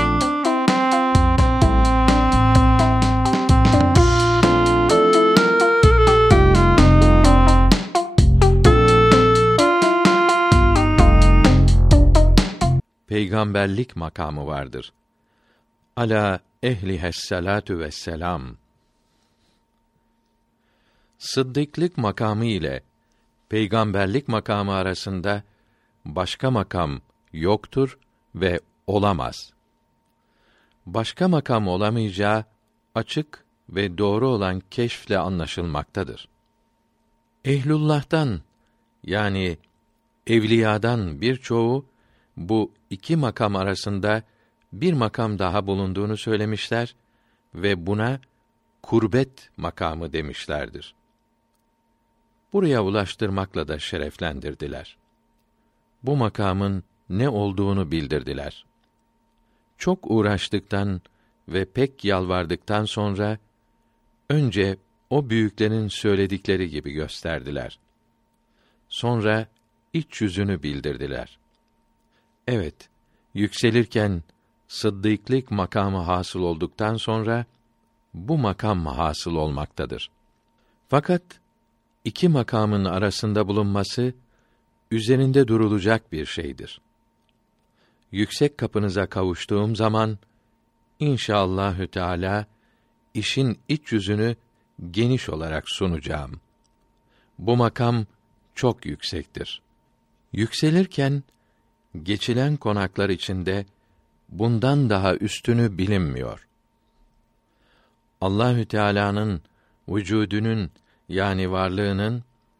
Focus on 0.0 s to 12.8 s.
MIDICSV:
0, 0, Header, 1, 6, 480
1, 0, Start_track
1, 0, Tempo, 468019
1, 1659, Time_signature, 5, 2, 24, 8
1, 13129, End_track
2, 0, Start_track
2, 0, Title_t, "Tenor saxophone"
2, 0, Program_c, 0, 66
2, 0, Note_on_c, 0, 62, 94
2, 451, Note_on_c, 0, 60, 81
2, 466, Note_off_c, 0, 62, 0
2, 688, Note_off_c, 0, 60, 0
2, 694, Note_on_c, 0, 60, 97
2, 1377, Note_off_c, 0, 60, 0
2, 1411, Note_on_c, 0, 60, 82
2, 3542, Note_off_c, 0, 60, 0
2, 3583, Note_on_c, 0, 60, 69
2, 4056, Note_on_c, 0, 65, 80
2, 4071, Note_off_c, 0, 60, 0
2, 4534, Note_off_c, 0, 65, 0
2, 4540, Note_on_c, 0, 65, 86
2, 5021, Note_on_c, 0, 69, 94
2, 5036, Note_off_c, 0, 65, 0
2, 5501, Note_on_c, 0, 70, 100
2, 5516, Note_off_c, 0, 69, 0
2, 5986, Note_on_c, 0, 69, 101
2, 6001, Note_off_c, 0, 70, 0
2, 6066, Note_on_c, 0, 70, 79
2, 6082, Note_off_c, 0, 69, 0
2, 6135, Note_on_c, 0, 69, 91
2, 6150, Note_off_c, 0, 70, 0
2, 6467, Note_off_c, 0, 69, 0
2, 6473, Note_on_c, 0, 67, 84
2, 6715, Note_on_c, 0, 65, 81
2, 6730, Note_off_c, 0, 67, 0
2, 6955, Note_on_c, 0, 63, 84
2, 6970, Note_off_c, 0, 65, 0
2, 7431, Note_on_c, 0, 60, 73
2, 7446, Note_off_c, 0, 63, 0
2, 7912, Note_off_c, 0, 60, 0
2, 8880, Note_on_c, 0, 69, 100
2, 9793, Note_off_c, 0, 69, 0
2, 9830, Note_on_c, 0, 65, 89
2, 10275, Note_off_c, 0, 65, 0
2, 10318, Note_on_c, 0, 65, 93
2, 11031, Note_on_c, 0, 63, 73
2, 11046, Note_off_c, 0, 65, 0
2, 11984, Note_off_c, 0, 63, 0
2, 13129, End_track
3, 0, Start_track
3, 0, Title_t, "Synth arpeggio sound"
3, 0, Program_c, 1, 84
3, 220, Note_on_c, 1, 60, 83
3, 368, Note_off_c, 1, 60, 0
3, 465, Note_on_c, 1, 64, 68
3, 763, Note_off_c, 1, 64, 0
3, 949, Note_on_c, 1, 65, 73
3, 1246, Note_off_c, 1, 65, 0
3, 1430, Note_on_c, 1, 60, 74
3, 1577, Note_off_c, 1, 60, 0
3, 1659, Note_on_c, 1, 64, 83
3, 1960, Note_off_c, 1, 64, 0
3, 2141, Note_on_c, 1, 62, 76
3, 2442, Note_off_c, 1, 62, 0
3, 2621, Note_on_c, 1, 60, 77
3, 2773, Note_off_c, 1, 60, 0
3, 2868, Note_on_c, 1, 64, 73
3, 3168, Note_off_c, 1, 64, 0
3, 3336, Note_on_c, 1, 67, 75
3, 3640, Note_off_c, 1, 67, 0
3, 3830, Note_on_c, 1, 62, 69
3, 3980, Note_off_c, 1, 62, 0
3, 4072, Note_on_c, 1, 65, 91
3, 4371, Note_off_c, 1, 65, 0
3, 4550, Note_on_c, 1, 60, 80
3, 4851, Note_off_c, 1, 60, 0
3, 5032, Note_on_c, 1, 62, 78
3, 5182, Note_off_c, 1, 62, 0
3, 5277, Note_on_c, 1, 64, 70
3, 5576, Note_off_c, 1, 64, 0
3, 5752, Note_on_c, 1, 65, 75
3, 6052, Note_off_c, 1, 65, 0
3, 6226, Note_on_c, 1, 67, 75
3, 6378, Note_off_c, 1, 67, 0
3, 6470, Note_on_c, 1, 65, 85
3, 6771, Note_off_c, 1, 65, 0
3, 6952, Note_on_c, 1, 60, 77
3, 7252, Note_off_c, 1, 60, 0
3, 7424, Note_on_c, 1, 62, 79
3, 7577, Note_off_c, 1, 62, 0
3, 7658, Note_on_c, 1, 63, 70
3, 7962, Note_off_c, 1, 63, 0
3, 8151, Note_on_c, 1, 65, 80
3, 8451, Note_off_c, 1, 65, 0
3, 8631, Note_on_c, 1, 67, 83
3, 8781, Note_off_c, 1, 67, 0
3, 8872, Note_on_c, 1, 65, 92
3, 9171, Note_off_c, 1, 65, 0
3, 9362, Note_on_c, 1, 60, 82
3, 9657, Note_off_c, 1, 60, 0
3, 9828, Note_on_c, 1, 62, 86
3, 9978, Note_off_c, 1, 62, 0
3, 10072, Note_on_c, 1, 64, 74
3, 10370, Note_off_c, 1, 64, 0
3, 10549, Note_on_c, 1, 65, 74
3, 10847, Note_off_c, 1, 65, 0
3, 11030, Note_on_c, 1, 67, 82
3, 11178, Note_off_c, 1, 67, 0
3, 11275, Note_on_c, 1, 65, 86
3, 11570, Note_off_c, 1, 65, 0
3, 11748, Note_on_c, 1, 60, 79
3, 12044, Note_off_c, 1, 60, 0
3, 12229, Note_on_c, 1, 62, 80
3, 12375, Note_off_c, 1, 62, 0
3, 12465, Note_on_c, 1, 63, 77
3, 12761, Note_off_c, 1, 63, 0
3, 12936, Note_on_c, 1, 65, 74
3, 13129, Note_off_c, 1, 65, 0
3, 13129, End_track
4, 0, Start_track
4, 0, Title_t, "Grand piano"
4, 0, Program_c, 2, 0
4, 0, Note_on_c, 2, 53, 56
4, 0, Note_on_c, 2, 57, 52
4, 0, Note_on_c, 2, 60, 50
4, 0, Note_on_c, 2, 62, 58
4, 142, Note_off_c, 2, 53, 0
4, 142, Note_off_c, 2, 62, 0
4, 143, Note_off_c, 2, 60, 0
4, 144, Note_off_c, 2, 57, 0
4, 1655, Note_on_c, 2, 57, 54
4, 1656, Note_on_c, 2, 55, 53
4, 1658, Note_on_c, 2, 64, 57
4, 1661, Note_on_c, 2, 60, 51
4, 1826, Note_off_c, 2, 55, 0
4, 1826, Note_off_c, 2, 57, 0
4, 1827, Note_off_c, 2, 64, 0
4, 1829, Note_off_c, 2, 60, 0
4, 4546, Note_on_c, 2, 53, 66
4, 4549, Note_on_c, 2, 62, 72
4, 4550, Note_on_c, 2, 60, 59
4, 4551, Note_on_c, 2, 57, 61
4, 5012, Note_off_c, 2, 53, 0
4, 5015, Note_off_c, 2, 57, 0
4, 5018, Note_off_c, 2, 60, 0
4, 5027, Note_on_c, 2, 53, 64
4, 5030, Note_on_c, 2, 57, 57
4, 5034, Note_on_c, 2, 60, 57
4, 5036, Note_on_c, 2, 64, 74
4, 5223, Note_off_c, 2, 62, 0
4, 5702, Note_off_c, 2, 53, 0
4, 5704, Note_off_c, 2, 57, 0
4, 5706, Note_off_c, 2, 60, 0
4, 5707, Note_off_c, 2, 64, 0
4, 6466, Note_on_c, 2, 57, 54
4, 6468, Note_on_c, 2, 55, 56
4, 6470, Note_on_c, 2, 63, 62
4, 6472, Note_on_c, 2, 60, 50
4, 7142, Note_off_c, 2, 57, 0
4, 7143, Note_off_c, 2, 55, 0
4, 7144, Note_off_c, 2, 63, 0
4, 7145, Note_off_c, 2, 60, 0
4, 7184, Note_on_c, 2, 55, 64
4, 7185, Note_on_c, 2, 57, 59
4, 7185, Note_on_c, 2, 60, 60
4, 7188, Note_on_c, 2, 65, 71
4, 7357, Note_off_c, 2, 55, 0
4, 7357, Note_off_c, 2, 57, 0
4, 7357, Note_off_c, 2, 60, 0
4, 7359, Note_off_c, 2, 65, 0
4, 8875, Note_on_c, 2, 53, 70
4, 8876, Note_on_c, 2, 60, 62
4, 8877, Note_on_c, 2, 57, 58
4, 8878, Note_on_c, 2, 62, 71
4, 9209, Note_off_c, 2, 53, 0
4, 9209, Note_off_c, 2, 60, 0
4, 9210, Note_off_c, 2, 57, 0
4, 9210, Note_off_c, 2, 62, 0
4, 11265, Note_on_c, 2, 55, 59
4, 11266, Note_on_c, 2, 57, 57
4, 11266, Note_on_c, 2, 60, 56
4, 11268, Note_on_c, 2, 63, 67
4, 11933, Note_off_c, 2, 55, 0
4, 11934, Note_off_c, 2, 57, 0
4, 11934, Note_off_c, 2, 60, 0
4, 11935, Note_off_c, 2, 63, 0
4, 13129, End_track
5, 0, Start_track
5, 0, Title_t, "Upright bass"
5, 0, Program_c, 3, 32
5, 0, Note_on_c, 3, 34, 94
5, 173, Note_off_c, 3, 34, 0
5, 1182, Note_on_c, 3, 41, 77
5, 1402, Note_off_c, 3, 41, 0
5, 1420, Note_on_c, 3, 34, 65
5, 1641, Note_off_c, 3, 34, 0
5, 1661, Note_on_c, 3, 33, 78
5, 2342, Note_off_c, 3, 33, 0
5, 2391, Note_on_c, 3, 33, 78
5, 3310, Note_off_c, 3, 33, 0
5, 3583, Note_on_c, 3, 33, 72
5, 3807, Note_off_c, 3, 33, 0
5, 3825, Note_on_c, 3, 41, 68
5, 4048, Note_off_c, 3, 41, 0
5, 4062, Note_on_c, 3, 34, 88
5, 4987, Note_off_c, 3, 34, 0
5, 5986, Note_on_c, 3, 34, 74
5, 6431, Note_off_c, 3, 34, 0
5, 6471, Note_on_c, 3, 29, 87
5, 6914, Note_off_c, 3, 29, 0
5, 6953, Note_on_c, 3, 29, 86
5, 7872, Note_off_c, 3, 29, 0
5, 8393, Note_on_c, 3, 29, 89
5, 8834, Note_off_c, 3, 29, 0
5, 8874, Note_on_c, 3, 34, 92
5, 9789, Note_off_c, 3, 34, 0
5, 10789, Note_on_c, 3, 31, 86
5, 11228, Note_off_c, 3, 31, 0
5, 11267, Note_on_c, 3, 29, 86
5, 11705, Note_off_c, 3, 29, 0
5, 11743, Note_on_c, 3, 29, 94
5, 12657, Note_off_c, 3, 29, 0
5, 12941, Note_on_c, 3, 29, 72
5, 13129, Note_off_c, 3, 29, 0
5, 13129, End_track
6, 0, Start_track
6, 0, Title_t, "Drums"
6, 212, Note_on_c, 9, 42, 74
6, 315, Note_off_c, 9, 42, 0
6, 458, Note_on_c, 9, 42, 53
6, 561, Note_off_c, 9, 42, 0
6, 696, Note_on_c, 9, 38, 101
6, 696, Note_on_c, 9, 42, 73
6, 799, Note_off_c, 9, 38, 0
6, 799, Note_off_c, 9, 42, 0
6, 938, Note_on_c, 9, 42, 54
6, 1041, Note_off_c, 9, 42, 0
6, 1178, Note_on_c, 9, 42, 76
6, 1179, Note_on_c, 9, 36, 95
6, 1280, Note_off_c, 9, 42, 0
6, 1281, Note_off_c, 9, 36, 0
6, 1418, Note_on_c, 9, 38, 27
6, 1418, Note_on_c, 9, 42, 56
6, 1419, Note_on_c, 9, 36, 69
6, 1521, Note_off_c, 9, 36, 0
6, 1521, Note_off_c, 9, 38, 0
6, 1521, Note_off_c, 9, 42, 0
6, 1657, Note_on_c, 9, 42, 73
6, 1659, Note_on_c, 9, 36, 87
6, 1759, Note_off_c, 9, 42, 0
6, 1762, Note_off_c, 9, 36, 0
6, 1896, Note_on_c, 9, 42, 56
6, 1998, Note_off_c, 9, 42, 0
6, 2137, Note_on_c, 9, 38, 92
6, 2137, Note_on_c, 9, 42, 69
6, 2239, Note_off_c, 9, 38, 0
6, 2239, Note_off_c, 9, 42, 0
6, 2379, Note_on_c, 9, 42, 47
6, 2482, Note_off_c, 9, 42, 0
6, 2615, Note_on_c, 9, 42, 74
6, 2620, Note_on_c, 9, 36, 88
6, 2717, Note_off_c, 9, 42, 0
6, 2723, Note_off_c, 9, 36, 0
6, 2862, Note_on_c, 9, 38, 30
6, 2862, Note_on_c, 9, 42, 48
6, 2965, Note_off_c, 9, 38, 0
6, 2965, Note_off_c, 9, 42, 0
6, 3099, Note_on_c, 9, 38, 50
6, 3099, Note_on_c, 9, 42, 68
6, 3201, Note_off_c, 9, 38, 0
6, 3201, Note_off_c, 9, 42, 0
6, 3339, Note_on_c, 9, 42, 49
6, 3418, Note_on_c, 9, 38, 57
6, 3441, Note_off_c, 9, 42, 0
6, 3520, Note_off_c, 9, 38, 0
6, 3578, Note_on_c, 9, 42, 72
6, 3582, Note_on_c, 9, 36, 88
6, 3681, Note_off_c, 9, 42, 0
6, 3685, Note_off_c, 9, 36, 0
6, 3744, Note_on_c, 9, 38, 71
6, 3820, Note_on_c, 9, 42, 48
6, 3846, Note_off_c, 9, 38, 0
6, 3903, Note_on_c, 9, 43, 67
6, 3923, Note_off_c, 9, 42, 0
6, 4006, Note_off_c, 9, 43, 0
6, 4055, Note_on_c, 9, 42, 73
6, 4055, Note_on_c, 9, 49, 83
6, 4062, Note_on_c, 9, 36, 97
6, 4157, Note_off_c, 9, 42, 0
6, 4157, Note_off_c, 9, 49, 0
6, 4165, Note_off_c, 9, 36, 0
6, 4304, Note_on_c, 9, 42, 52
6, 4407, Note_off_c, 9, 42, 0
6, 4543, Note_on_c, 9, 38, 95
6, 4543, Note_on_c, 9, 42, 72
6, 4646, Note_off_c, 9, 38, 0
6, 4646, Note_off_c, 9, 42, 0
6, 4781, Note_on_c, 9, 42, 51
6, 4883, Note_off_c, 9, 42, 0
6, 5020, Note_on_c, 9, 42, 78
6, 5123, Note_off_c, 9, 42, 0
6, 5263, Note_on_c, 9, 42, 58
6, 5365, Note_off_c, 9, 42, 0
6, 5504, Note_on_c, 9, 38, 98
6, 5504, Note_on_c, 9, 42, 73
6, 5606, Note_off_c, 9, 38, 0
6, 5606, Note_off_c, 9, 42, 0
6, 5740, Note_on_c, 9, 42, 56
6, 5843, Note_off_c, 9, 42, 0
6, 5981, Note_on_c, 9, 42, 84
6, 5984, Note_on_c, 9, 36, 106
6, 6083, Note_off_c, 9, 42, 0
6, 6087, Note_off_c, 9, 36, 0
6, 6225, Note_on_c, 9, 38, 30
6, 6225, Note_on_c, 9, 42, 57
6, 6328, Note_off_c, 9, 38, 0
6, 6328, Note_off_c, 9, 42, 0
6, 6467, Note_on_c, 9, 42, 70
6, 6469, Note_on_c, 9, 36, 99
6, 6569, Note_off_c, 9, 42, 0
6, 6571, Note_off_c, 9, 36, 0
6, 6714, Note_on_c, 9, 38, 30
6, 6714, Note_on_c, 9, 42, 56
6, 6817, Note_off_c, 9, 38, 0
6, 6817, Note_off_c, 9, 42, 0
6, 6953, Note_on_c, 9, 38, 95
6, 6953, Note_on_c, 9, 42, 74
6, 7056, Note_off_c, 9, 38, 0
6, 7056, Note_off_c, 9, 42, 0
6, 7197, Note_on_c, 9, 42, 49
6, 7300, Note_off_c, 9, 42, 0
6, 7430, Note_on_c, 9, 42, 73
6, 7533, Note_off_c, 9, 42, 0
6, 7674, Note_on_c, 9, 42, 53
6, 7776, Note_off_c, 9, 42, 0
6, 7914, Note_on_c, 9, 38, 94
6, 7914, Note_on_c, 9, 42, 69
6, 8016, Note_off_c, 9, 38, 0
6, 8016, Note_off_c, 9, 42, 0
6, 8156, Note_on_c, 9, 42, 56
6, 8259, Note_off_c, 9, 42, 0
6, 8392, Note_on_c, 9, 36, 98
6, 8394, Note_on_c, 9, 42, 75
6, 8495, Note_off_c, 9, 36, 0
6, 8497, Note_off_c, 9, 42, 0
6, 8633, Note_on_c, 9, 42, 57
6, 8736, Note_off_c, 9, 42, 0
6, 8866, Note_on_c, 9, 42, 82
6, 8871, Note_on_c, 9, 36, 98
6, 8968, Note_off_c, 9, 42, 0
6, 8974, Note_off_c, 9, 36, 0
6, 9109, Note_on_c, 9, 42, 58
6, 9212, Note_off_c, 9, 42, 0
6, 9350, Note_on_c, 9, 38, 94
6, 9350, Note_on_c, 9, 42, 72
6, 9452, Note_off_c, 9, 38, 0
6, 9452, Note_off_c, 9, 42, 0
6, 9593, Note_on_c, 9, 42, 54
6, 9695, Note_off_c, 9, 42, 0
6, 9832, Note_on_c, 9, 42, 87
6, 9934, Note_off_c, 9, 42, 0
6, 10070, Note_on_c, 9, 38, 34
6, 10070, Note_on_c, 9, 42, 55
6, 10172, Note_off_c, 9, 38, 0
6, 10172, Note_off_c, 9, 42, 0
6, 10308, Note_on_c, 9, 38, 99
6, 10308, Note_on_c, 9, 42, 71
6, 10411, Note_off_c, 9, 38, 0
6, 10411, Note_off_c, 9, 42, 0
6, 10552, Note_on_c, 9, 42, 56
6, 10655, Note_off_c, 9, 42, 0
6, 10787, Note_on_c, 9, 36, 107
6, 10787, Note_on_c, 9, 38, 33
6, 10787, Note_on_c, 9, 42, 76
6, 10889, Note_off_c, 9, 36, 0
6, 10890, Note_off_c, 9, 38, 0
6, 10890, Note_off_c, 9, 42, 0
6, 11032, Note_on_c, 9, 42, 52
6, 11134, Note_off_c, 9, 42, 0
6, 11266, Note_on_c, 9, 36, 102
6, 11267, Note_on_c, 9, 42, 69
6, 11368, Note_off_c, 9, 36, 0
6, 11369, Note_off_c, 9, 42, 0
6, 11504, Note_on_c, 9, 42, 56
6, 11606, Note_off_c, 9, 42, 0
6, 11738, Note_on_c, 9, 38, 94
6, 11738, Note_on_c, 9, 42, 68
6, 11841, Note_off_c, 9, 38, 0
6, 11841, Note_off_c, 9, 42, 0
6, 11978, Note_on_c, 9, 42, 49
6, 12081, Note_off_c, 9, 42, 0
6, 12215, Note_on_c, 9, 42, 69
6, 12219, Note_on_c, 9, 36, 102
6, 12318, Note_off_c, 9, 42, 0
6, 12322, Note_off_c, 9, 36, 0
6, 12459, Note_on_c, 9, 42, 58
6, 12562, Note_off_c, 9, 42, 0
6, 12693, Note_on_c, 9, 38, 97
6, 12693, Note_on_c, 9, 42, 82
6, 12795, Note_off_c, 9, 38, 0
6, 12795, Note_off_c, 9, 42, 0
6, 12933, Note_on_c, 9, 42, 55
6, 13036, Note_off_c, 9, 42, 0
6, 13129, End_track
0, 0, End_of_file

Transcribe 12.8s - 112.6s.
peygamberlik makamı vardır. Ala ehli salatu vesselam. Sıddıklık makamı ile peygamberlik makamı arasında başka makam yoktur ve olamaz. Başka makam olamayacağı açık ve doğru olan keşfle anlaşılmaktadır. Ehlullah'tan yani evliyadan birçoğu bu iki makam arasında bir makam daha bulunduğunu söylemişler ve buna kurbet makamı demişlerdir. Buraya ulaştırmakla da şereflendirdiler. Bu makamın ne olduğunu bildirdiler. Çok uğraştıktan ve pek yalvardıktan sonra önce o büyüklerin söyledikleri gibi gösterdiler. Sonra iç yüzünü bildirdiler. Evet, yükselirken sıddıklık makamı hasıl olduktan sonra bu makam hasıl olmaktadır. Fakat iki makamın arasında bulunması üzerinde durulacak bir şeydir. Yüksek kapınıza kavuştuğum zaman inşallahü teala işin iç yüzünü geniş olarak sunacağım. Bu makam çok yüksektir. Yükselirken geçilen konaklar içinde bundan daha üstünü bilinmiyor. Allahü Teala'nın vücudunun yani varlığının